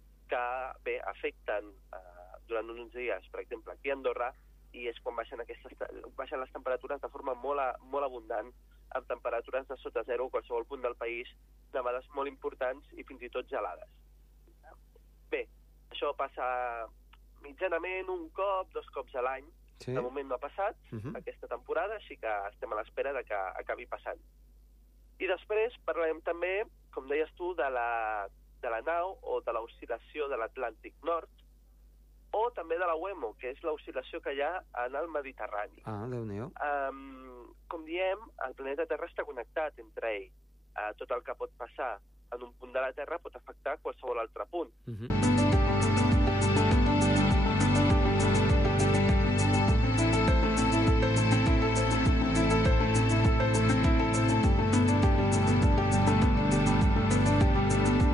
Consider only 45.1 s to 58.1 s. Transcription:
Already playing: double bass section G1, string section B2 E4 A4
45.10 felt piano A3, string section D4
45.18 string section G3
45.23 felt piano B3, shaker
45.38 felt piano D4, shaker
45.52 felt piano G4, kick, shaker
45.67 felt piano G3
45.82 felt piano A3, shaker
45.97 felt piano B3, shaker
46.12 felt piano D4, kick, shaker
46.27 felt piano G4
46.41 felt piano G3, shaker
46.56 felt piano A3, shaker
46.71 felt piano B3, kick, shaker
46.86 felt piano D4
47.01 felt piano G4, shaker
47.16 felt piano G3, shaker
47.31 felt piano G3, kick, shaker
47.46 felt piano A3
47.60 felt piano B3, shaker
47.75 felt piano D4, shaker
47.90 felt piano G4, kick, shaker
48.05 felt piano G3
48.20 felt piano A3, shaker
48.35 felt piano B3, shaker
48.50 felt piano D4, kick, shaker
48.65 felt piano G4
48.79 felt piano G4, shaker
48.94 felt piano G3, shaker
49.09 felt piano G4, kick, shaker
49.24 felt piano B3
49.39 felt piano D4, shaker
49.53 felt piano G3, shaker
49.68 double bass section A1, string section C3, felt piano A3, kick, shaker
49.78 string section E4
49.83 felt piano C4
49.95 string section A3, felt piano E4, shaker
50.13 felt piano A4, shaker
50.28 felt piano C5, kick, shaker
50.43 felt piano A3
50.57 felt piano C4, shaker
50.72 felt piano E4, shaker
50.87 felt piano A4, kick, shaker
51.02 felt piano C5
51.17 felt piano A3, shaker
51.31 felt piano C4, shaker
51.46 felt piano E4, kick, shaker
51.62 felt piano A4
51.76 felt piano C5, shaker
51.91 felt piano A3, shaker
52.06 felt piano A3, kick, shaker
52.21 felt piano C4
52.35 felt piano E4, shaker
52.50 felt piano A4, shaker
52.65 felt piano C5, kick, shaker
52.80 felt piano A3
52.95 felt piano C4, shaker
53.10 felt piano E4, shaker
53.25 felt piano A4, kick, shaker
53.40 felt piano C5
53.54 felt piano A3, shaker
53.69 felt piano C4, shaker
53.84 felt piano E4, kick, shaker
53.99 felt piano A4
54.14 felt piano C5, shaker
54.29 felt piano A3, shaker
54.44 double bass section G1, string section B2, felt piano G3, kick, shaker
54.58 felt piano A3
54.63 string section G3
54.73 felt piano B3, shaker
54.79 string section D4
54.88 felt piano D4, shaker
55.03 felt piano G4, kick, shaker
55.18 felt piano G3
55.32 felt piano A3, shaker
55.47 felt piano B3, shaker
55.62 felt piano D4, kick, shaker
55.78 felt piano G4
55.92 felt piano G3, shaker
56.07 felt piano A3, shaker
56.22 felt piano B3, kick, shaker
56.37 felt piano D4
56.52 felt piano G4, shaker
56.66 felt piano G3, shaker
56.81 felt piano G3, kick, shaker
56.96 felt piano A3
57.11 felt piano B3, shaker
57.26 felt piano D4, shaker
57.41 felt piano G4, kick, shaker
57.55 felt piano G3
57.70 felt piano A3, shaker
57.85 felt piano B3, shaker
58.00 felt piano D4, kick, shaker

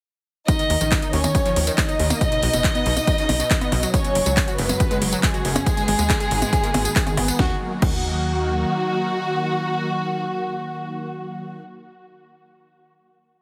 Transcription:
0.48 synth pluck D#3, violin section D#4 D#5, kick, closed hi-hat, tambourine
0.59 synth pluck D#3, closed hi-hat, tambourine
0.70 analog synth bass D#2, synth pluck D#3, open hi-hat
0.81 analog synth bass A#1, synth pluck D#3, closed hi-hat, tambourine
0.92 synth pluck D#3, kick, clap, closed hi-hat, tambourine
1.02 synth pluck D#4, closed hi-hat, tambourine
1.13 synth pluck D#2, analog synth bass D#2, violin section C#4 C#5, open hi-hat
1.24 synth pluck D#3, closed hi-hat, tambourine, percussion blips
1.35 kick, closed hi-hat, tambourine
1.45 synth pluck F3, closed hi-hat, tambourine
1.56 analog synth bass D#2, synth pluck D#3, open hi-hat
1.67 synth pluck D#3, closed hi-hat, tambourine
1.78 synth pluck D#3, violin section D#4 D#5, kick, clap, closed hi-hat, tambourine
1.89 synth pluck D#4, closed hi-hat, tambourine
1.99 synth pluck D#2, analog synth bass D#2, open hi-hat
2.10 synth pluck A#3, closed hi-hat, tambourine, percussion blips
2.21 synth pluck B2, kick, closed hi-hat, tambourine
2.32 synth pluck B2, closed hi-hat, tambourine
2.43 analog synth bass B1, synth pluck B2, open hi-hat
2.53 analog synth bass F#1, synth pluck B2, closed hi-hat, tambourine
2.64 kick, clap, closed hi-hat, tambourine
2.75 synth pluck B3, closed hi-hat, tambourine
2.86 analog synth bass B1, synth pluck B2, open hi-hat
2.97 synth pluck B2, closed hi-hat, tambourine, percussion blips
3.07 synth pluck B2, kick, closed hi-hat, tambourine
3.18 synth pluck C#3, closed hi-hat, tambourine
3.29 analog synth bass B1, synth pluck B2, open hi-hat, percussion blips
3.40 synth pluck B2, closed hi-hat, tambourine
3.50 synth pluck B2, kick, clap, closed hi-hat, tambourine
3.61 synth pluck B3, closed hi-hat, tambourine, percussion blips
3.72 analog synth bass B1, synth pluck B2, open hi-hat, percussion blips
3.83 synth pluck F#3, closed hi-hat, tambourine
3.94 analog synth pad C#3 F#3 G#3 F#4, synth pluck F#3, violin section C#4 C#5, kick, closed hi-hat, tambourine
4.04 synth pluck F#3, closed hi-hat, tambourine
4.15 analog synth bass F#1, synth pluck F#3, open hi-hat
4.26 analog synth bass C#2, synth pluck F#3, closed hi-hat, tambourine
4.37 synth pluck F#3, kick, clap, closed hi-hat, tambourine
4.48 synth pluck F#4, closed hi-hat, tambourine
4.58 analog synth bass F#1, synth pluck F#2, violin section B3 B4, open hi-hat
4.69 synth pluck F#3, closed hi-hat, tambourine, percussion blips
4.80 synth pluck F#2, kick, closed hi-hat, tambourine
4.91 synth pluck G#3, closed hi-hat, tambourine
5.02 analog synth bass F#1, synth pluck F#3, open hi-hat
5.12 synth pluck F#3, closed hi-hat, tambourine
5.23 synth pluck F#3, violin section G#3 G#4, kick, clap, closed hi-hat, tambourine
5.34 synth pluck F#4, closed hi-hat, tambourine
5.45 analog synth bass F#1, synth pluck F#2, open hi-hat
5.56 synth pluck C#4, closed hi-hat, tambourine, percussion blips
5.66 analog synth pad D#3 G#3 B3, synth pluck G#3, kick, closed hi-hat, tambourine
5.77 synth pluck G#3, closed hi-hat, tambourine
5.88 analog synth bass G#1, synth pluck G#3, open hi-hat
5.99 analog synth bass D#2, synth pluck G#3, closed hi-hat, tambourine
6.10 synth pluck G#3, kick, clap, closed hi-hat, tambourine
6.20 synth pluck G#4, closed hi-hat, tambourine
6.31 analog synth bass G#1, synth pluck G#2, open hi-hat
6.42 synth pluck G#3, closed hi-hat, tambourine, percussion blips
6.53 synth pluck G#2, kick, closed hi-hat, tambourine
6.63 synth pluck A#3, closed hi-hat, tambourine
6.74 analog synth bass G#1, synth pluck G#2, open hi-hat, percussion blips
6.85 synth pluck G#4, closed hi-hat, tambourine
6.96 synth pluck G#4, kick, clap, closed hi-hat, tambourine
7.07 synth pluck D#3, closed hi-hat, tambourine, percussion blips
7.17 analog synth bass G#1, synth pluck B3, open hi-hat, percussion blips
7.28 synth pluck B3, closed hi-hat, tambourine
7.39 analog synth bass D#2, synth pluck D#3, analog synth pad D#3 F#3 A#3 F#4, violin section F#4, kick, snare
7.82 analog synth bass D#2, synth pluck D#3, violin section F#4, kick, crash

